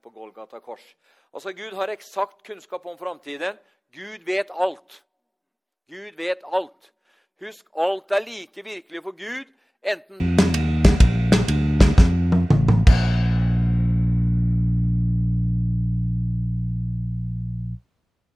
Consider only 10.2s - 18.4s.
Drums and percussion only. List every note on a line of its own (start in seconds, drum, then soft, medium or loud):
10.38 snare loud
10.38 ride bell medium
10.54 ride bell medium
10.84 kick medium
10.84 snare loud
10.84 ride bell medium
11.00 kick loud
11.00 ride bell medium
11.32 snare loud
11.32 ride bell medium
11.48 ride bell medium
11.80 kick loud
11.80 snare loud
11.80 ride bell medium
11.98 kick loud
11.98 snare medium
12.32 high tom medium
12.50 mid tom medium
12.68 mid tom medium
12.87 kick loud
12.87 crash medium